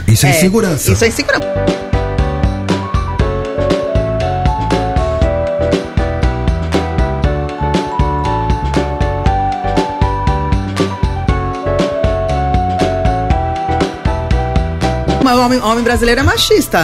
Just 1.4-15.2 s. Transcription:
Already playing: grand piano G2, tonewheel organ G3 B3 D4 G4, vibraphone D5
1.42 ride, tambourine
1.55 fingered electric bass G1, grand piano B3 D4 G4 B4 D5
1.67 snare, clap, ride, tambourine
1.81 muted fingered electric bass stroke
1.93 fingered electric bass G1, grand piano B3 D4 G4 B4 E5, kick, snare, ride, tambourine
2.18 fingered electric bass D2, grand piano B3 D4 G4 B4 C#5, kick, ride, tambourine
2.43 fingered electric bass G2, kick, ride, tambourine
2.68 grand piano B5, snare, clap, ride, tambourine
2.83 grand piano C#6
2.94 fingered electric bass F1, grand piano D6, kick, ride, tambourine
3.08 grand piano B5
3.19 fingered electric bass F#1, tonewheel organ C#3 F#3 A3 F#4, grand piano A3 C#4 F#4 A4 C#5, kick, ride, tambourine
3.45 ride
3.54 fingered electric bass F#1, grand piano A3 C#4 F#4 A4 C#5, vibraphone D5
3.59 snare
3.70 snare, clap, ride, tambourine
3.83 muted fingered electric bass stroke
3.87 vibraphone E5
3.95 fingered electric bass A1, grand piano A3 C#4 F#4 A4 E5, kick, ride, tambourine
4.20 fingered electric bass F#1, grand piano A3 C#4 F#4 A4 C#5, vibraphone F#5, ride, tambourine
4.45 vibraphone A5, kick, ride, tambourine
4.58 fingered electric bass A1, snare
4.70 grand piano A3 C#4 F#4 A4 C#5, vibraphone F#5, snare, clap, ride, tambourine
4.96 fingered electric bass D#1, grand piano A3 C#4 F#4 A4 C#5, vibraphone E5, kick, open hi-hat, ride, tambourine
5.21 fingered electric bass E1, grand piano E3 B3 E4 G4 B4 E5, tonewheel organ G3 B3 E4 G4, vibraphone D5, kick, hi-hat pedal, ride
5.47 ride
5.59 fingered electric bass E1, grand piano B3 E4 G4 B4 E5, snare
5.72 snare, clap, ride, tambourine
5.84 muted fingered electric bass stroke
5.97 fingered electric bass E1, grand piano B3 E4 G4 B4 D5, kick, snare, ride, tambourine
6.22 fingered electric bass B1, grand piano B3 E4 G4 B4 E5, kick, ride, tambourine
6.48 fingered electric bass E2, kick, ride, tambourine
6.61 snare
6.73 grand piano B3 E4 G4 B4 F#5, snare, clap, ride, tambourine
6.98 fingered electric bass C#2, grand piano B3 E4 G4 B4 E5, kick, ride, tambourine
7.22 fingered electric bass D2, grand piano D3 D4 F#4 A4 D5 F#5, tonewheel organ F#3 A3 D4 F#4, kick, ride, tambourine
7.49 ride
7.58 fingered electric bass D2, grand piano D5, vibraphone A5
7.62 grand piano D4 F#4 A4 F#5
7.74 snare, clap, ride, tambourine
7.86 muted fingered electric bass stroke
7.92 vibraphone B5
7.99 fingered electric bass D2, grand piano D4 F#4 A4 D5 F#5, kick, ride, tambourine
8.19 vibraphone B5
8.24 fingered electric bass A1, grand piano D4 F#4 A4 D5 G5, vibraphone A5, ride, tambourine
8.32 grand piano A5
8.50 kick, ride, tambourine
8.62 fingered electric bass C#2, snare
8.75 grand piano D4 F#4 A4 D5 F#5, snare, clap, ride, tambourine
9.01 fingered electric bass F#1, grand piano D4 F#4 A4 D5 F#5, kick, ride, tambourine
9.24 fingered electric bass G1, grand piano G2 D4 G4 B4 D5 G5, tonewheel organ G3 B3 G4, vibraphone G5, kick, ride, tambourine
9.50 vibraphone F#5, ride
9.64 fingered electric bass G1, grand piano D4 G4 B4 D5 G5, snare
9.75 vibraphone A5, snare, clap, ride, tambourine
9.89 muted fingered electric bass stroke
10.01 fingered electric bass G1, grand piano D4 G4 B4 D5 G5, vibraphone B5, kick, snare, ride, tambourine
10.27 fingered electric bass D2, grand piano D4 G4 B4 D5 G5, kick, ride, tambourine
10.52 fingered electric bass G2, kick, ride, tambourine
10.67 snare
10.78 grand piano D6, snare, clap, ride, tambourine
10.91 grand piano B5
11.03 fingered electric bass F1, grand piano A5, kick, ride, tambourine
11.16 grand piano G5
11.27 fingered electric bass F#1, tonewheel organ C#3 F#3 A3 F#4, grand piano C#4 F#4 A4 C#5 F#5, kick, ride, tambourine
11.53 ride, tambourine
11.62 fingered electric bass F#1, grand piano F#4 C#5 E5, vibraphone D5
11.67 grand piano C#4 A4
11.79 snare, clap, ride, tambourine
11.91 muted fingered electric bass stroke
11.95 vibraphone E5
12.03 fingered electric bass F#1, grand piano C#4 F#4 A4 C#5 F#5, kick, snare, ride, tambourine
12.28 fingered electric bass C#2, grand piano C#4 F#4 A4 C#5 E5, vibraphone F#5, ride, tambourine
12.36 grand piano F#5
12.53 fingered electric bass F#2, vibraphone F#5, kick, ride, tambourine
12.68 snare
12.78 fingered electric bass F#1, grand piano C#4 F#4 A4 C#5 F#5, vibraphone E5, snare, clap, ride, tambourine
13.05 fingered electric bass A1, grand piano C#4 F#4 A4 C#5 F#5, vibraphone F#5, kick, ride, tambourine
13.30 fingered electric bass E1, grand piano E3 E4 G4 B4 E5 G5, tonewheel organ G3 B3 E4 G4, vibraphone G5, kick, ride
13.55 ride, tambourine
13.68 fingered electric bass E1, grand piano E4 G4 B4 E5 F#5, snare
13.80 snare, clap, ride, tambourine
13.93 muted fingered electric bass stroke
14.05 fingered electric bass E1, grand piano E4 G4 B4 E5 A5, kick, ride, tambourine
14.30 fingered electric bass B1, grand piano E4 G4 B4 E5 F#5, kick, ride, tambourine
14.38 grand piano G5
14.55 fingered electric bass E2, kick, ride, tambourine
14.81 fingered electric bass B1, grand piano E4 G4 B4 E5 G5, snare, clap, tambourine
15.07 fingered electric bass C#2, grand piano E4 G4 B4 E5 G5, snare, tambourine

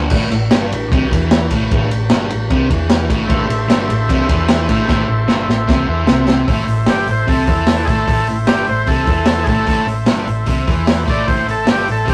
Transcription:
Already playing: distorted electric guitar G2 D3 G3
0.10 fingered electric bass A1, distorted electric guitar A2, kick, crash
0.30 fingered electric bass A1, distorted electric guitar A2, ride
0.50 fingered electric bass G1, distorted electric guitar G2, snare, ride
0.71 fingered electric bass A1, distorted electric guitar A2, ride
0.91 fingered electric bass C2, distorted electric guitar C3, kick, ride
1.11 fingered electric bass E2, distorted electric guitar E3, kick, ride
1.31 snare, ride
1.50 fingered electric bass A1, distorted electric guitar A2, kick, ride
1.70 fingered electric bass A1, distorted electric guitar A2, kick, ride
1.91 fingered electric bass A1, distorted electric guitar A2, ride
2.10 fingered electric bass G1, distorted electric guitar G2, snare, ride
2.30 fingered electric bass A1, distorted electric guitar A2, ride
2.50 fingered electric bass C2, distorted electric guitar C3, kick, ride
2.70 fingered electric bass E2, distorted electric guitar E3, kick, ride
2.90 snare, ride
3.10 fingered electric bass A1, distorted electric guitar A2, kick, ride
3.25 distorted electric guitar A2, transistor combo organ A4 C5 E5
3.30 fingered electric bass A1, kick, ride
3.49 fingered electric bass A1, distorted electric guitar A2, ride
3.68 fingered electric bass G1, distorted electric guitar G2, snare, ride
3.88 fingered electric bass A1, distorted electric guitar A2, ride
4.09 fingered electric bass C2, distorted electric guitar C3, kick, ride
4.28 fingered electric bass E2, distorted electric guitar E3, kick, ride
4.49 snare, ride
4.69 fingered electric bass A1, distorted electric guitar A2, kick, ride
4.87 fingered electric bass A1, distorted electric guitar A2, kick, snare
5.07 fingered electric bass A1, distorted electric guitar A2
5.27 fingered electric bass G1, distorted electric guitar G2, snare
5.46 fingered electric bass A1, distorted electric guitar A2, snare
5.67 fingered electric bass C2, distorted electric guitar C3, kick, snare
5.86 fingered electric bass E2, distorted electric guitar E3
6.05 fingered electric bass C2, distorted electric guitar C3, snare
6.28 snare
6.47 fingered electric bass A1, distorted electric guitar A2, transistor combo organ A4 C5 E5, kick, open hi-hat
6.67 fingered electric bass A1, distorted electric guitar A2, open hi-hat
6.86 fingered electric bass G1, distorted electric guitar G2, transistor combo organ G4, snare, open hi-hat
7.06 fingered electric bass A1, distorted electric guitar A2, open hi-hat
7.11 transistor combo organ C5
7.27 fingered electric bass C2, distorted electric guitar C3, transistor combo organ A4, kick, open hi-hat
7.47 fingered electric bass E2, distorted electric guitar E3, kick, open hi-hat
7.67 snare, open hi-hat
7.85 fingered electric bass A1, distorted electric guitar A2, transistor combo organ G#4, kick, open hi-hat
7.90 transistor combo organ A4
8.07 fingered electric bass A1, distorted electric guitar A2, kick, open hi-hat
8.27 fingered electric bass A1, distorted electric guitar A2, open hi-hat
8.47 fingered electric bass G1, distorted electric guitar G2, transistor combo organ G4, snare, open hi-hat
8.66 fingered electric bass A1, distorted electric guitar A2, transistor combo organ C5, open hi-hat
8.87 fingered electric bass C2, distorted electric guitar C3, transistor combo organ A4, kick, open hi-hat
9.06 fingered electric bass E2, distorted electric guitar E3, kick, open hi-hat
9.26 snare, open hi-hat
9.44 fingered electric bass A1, transistor combo organ G#4, kick, open hi-hat
9.48 distorted electric guitar A2, transistor combo organ A4
9.66 fingered electric bass A1, distorted electric guitar A2, transistor combo organ A4 C5 E5, kick, open hi-hat
9.85 fingered electric bass A1, distorted electric guitar A2, open hi-hat
10.06 fingered electric bass G1, distorted electric guitar G2, snare, open hi-hat
10.25 fingered electric bass A1, distorted electric guitar A2, open hi-hat
10.46 fingered electric bass C2, distorted electric guitar C3, kick, open hi-hat
10.67 fingered electric bass E2, distorted electric guitar E3, kick, open hi-hat
10.87 snare, open hi-hat
11.05 fingered electric bass A1, distorted electric guitar A2, kick, open hi-hat
11.10 transistor combo organ D5
11.27 fingered electric bass A1, distorted electric guitar A2, transistor combo organ C5, kick, open hi-hat
11.46 fingered electric bass A1, distorted electric guitar A2, open hi-hat
11.51 transistor combo organ A4
11.65 fingered electric bass G1, distorted electric guitar G2, snare, open hi-hat
11.71 transistor combo organ G4
11.87 fingered electric bass A1, distorted electric guitar A2, open hi-hat
11.92 transistor combo organ A4
12.05 fingered electric bass C2, distorted electric guitar C3, kick, open hi-hat
12.10 transistor combo organ G4

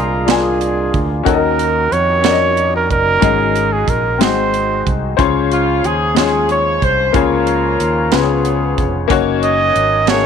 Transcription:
Already playing: fingered electric bass C2, grand piano A#2 D4 F4 G#4 A#4 F5, french horn section G#3 A#3 D4 F4, horn section F4 G#4 A#4
0.26 grand piano D4 F4 G#4 A#4 G#5, horn section D4 F4 G#4, snare, closed hi-hat
0.61 closed hi-hat
0.94 fingered electric bass D2, kick, closed hi-hat
1.23 fingered electric bass D#2, grand piano D#3 C#4 D#4 F#4 A#4 C#5, french horn section C#4 D#4 F#4, trumpet A#4, kick, closed hi-hat
1.34 grand piano D#5
1.59 closed hi-hat
1.92 fingered electric bass F2, trumpet C#5, closed hi-hat
2.21 grand piano C#4 D#4 F#4 A#4, snare, closed hi-hat
2.26 grand piano D5
2.32 grand piano D#5
2.57 closed hi-hat
2.76 trumpet A#4
2.90 fingered electric bass F#1, trumpet A#4, kick, closed hi-hat
3.20 fingered electric bass G#1, grand piano G#2 C#4 D#4 F#4 G#4 D#5, french horn section G#3, kick, closed hi-hat
3.56 closed hi-hat
3.72 trumpet G#4
3.88 fingered electric bass A#1, trumpet A#4, kick, closed hi-hat
4.18 fingered electric bass G#1, grand piano G#2 C4 D#4 F#4 G#4 D#5, french horn section C4 D#4, snare, closed hi-hat
4.23 trumpet C5
4.54 closed hi-hat
4.87 fingered electric bass C2, kick, closed hi-hat
5.17 fingered electric bass C#2, grand piano C#3 C#4 F4 G#4 C5 C#5, french horn section F3 C#4, kick, closed hi-hat
5.52 horn section F4, closed hi-hat
5.84 fingered electric bass D#2, horn section G#4, closed hi-hat
6.15 grand piano G#3 C#4 F4 G#4 C#5, horn section G#4, snare, closed hi-hat
6.49 horn section C#5, closed hi-hat
6.82 fingered electric bass C2, horn section C5, kick, closed hi-hat
7.12 fingered electric bass C#2, grand piano C#3 A#3 C#4 F4 G#4 C#5, french horn section G#3 A#3, horn section F4 A#4, kick, closed hi-hat
7.47 closed hi-hat
7.80 fingered electric bass D#2, closed hi-hat
8.11 fingered electric bass C#2, grand piano C#3 B3 C#4 F4 G#4 B4, french horn section B3, horn section B3 F4 G#4, snare, closed hi-hat
8.21 grand piano C#5
8.45 closed hi-hat
8.78 fingered electric bass F1, kick, closed hi-hat
9.08 fingered electric bass F#1, french horn section D#3 F#3 A#3, grand piano A#3 C#4 D#4 F#4 C#5, kick, closed hi-hat
9.43 trumpet D#5, closed hi-hat
9.76 fingered electric bass G#1, closed hi-hat
10.07 grand piano A3 C#4 D#4 F#4 G#4, trumpet C#5, snare, closed hi-hat
10.13 grand piano A#3

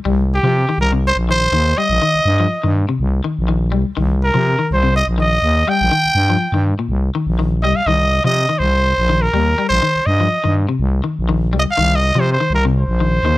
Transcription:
0.05 fm bass C2, clean electric guitar G3
0.34 trumpet G4
0.43 fm bass C3, clean electric guitar F3
0.69 clean electric guitar D#3
0.78 fm bass C2, trumpet A#4
0.92 clean electric guitar C3
1.07 trumpet C5
1.16 fm bass A#1
1.29 clean electric guitar D#3, trumpet C5
1.52 fm bass D#2, clean electric guitar D#3
1.78 clean electric guitar G3, trumpet D#5
1.90 fm bass A#1
2.02 clean electric guitar D#3
2.15 fm bass C2
2.25 fm bass G2
2.40 clean electric guitar F3
2.63 fm bass G2, clean electric guitar D#3
2.89 clean electric guitar C3
3.00 fm bass C2
3.24 clean electric guitar D#3
3.39 fm bass A#1
3.48 clean electric guitar D#3
3.72 fm bass C2, clean electric guitar G3
3.87 fm bass C2
3.97 fm bass C2, clean electric guitar D#3
4.24 trumpet A#4
4.34 fm bass C3, clean electric guitar F3
4.59 clean electric guitar D#3
4.71 fm bass C2, trumpet C5
4.83 clean electric guitar C3
4.96 trumpet D#5
5.08 fm bass A#1
5.18 clean electric guitar D#3, trumpet D#5
5.42 fm bass D#2
5.68 clean electric guitar G3, trumpet G5
5.81 fm bass A#1
5.91 clean electric guitar D#3
6.05 fm bass C2
6.15 fm bass G2
6.30 clean electric guitar F3
6.52 fm bass G2, clean electric guitar D#3
6.79 clean electric guitar A#2
6.89 fm bass C2
7.15 clean electric guitar D#3
7.27 fm bass A#1
7.39 clean electric guitar D#3
7.63 fm bass C2, clean electric guitar G3, trumpet D#5
7.76 fm bass C2, trumpet F5
7.87 fm bass C2, clean electric guitar D#3, trumpet D#5
8.24 fm bass C3, clean electric guitar F3, trumpet D#5
8.49 clean electric guitar D#3
8.59 fm bass C2, trumpet C5
8.98 fm bass A#1
9.09 clean electric guitar D#3
9.22 trumpet A#4
9.34 fm bass D#2, clean electric guitar G3
9.58 clean electric guitar G3
9.69 fm bass A#1, trumpet C5
9.82 clean electric guitar D#3
9.96 fm bass C2
10.06 fm bass G2, trumpet D#5
10.20 clean electric guitar F3
10.44 fm bass G2, clean electric guitar D#3
10.69 clean electric guitar C3
10.80 fm bass C2
11.04 clean electric guitar D#3
11.19 fm bass A#1
11.29 clean electric guitar D#3
11.53 fm bass C2, clean electric guitar G3
11.59 trumpet D#5
11.67 fm bass C2, trumpet F5
11.77 fm bass C2, clean electric guitar D#3
11.96 trumpet D#5
12.15 fm bass C3, clean electric guitar F3
12.20 trumpet C5
12.32 trumpet C5
12.40 clean electric guitar D#3
12.50 fm bass C2
12.54 trumpet A#4
12.65 clean electric guitar C3
12.78 trumpet C5
12.88 fm bass A#1
13.00 clean electric guitar D#3
13.23 fm bass D#2, clean electric guitar D#3

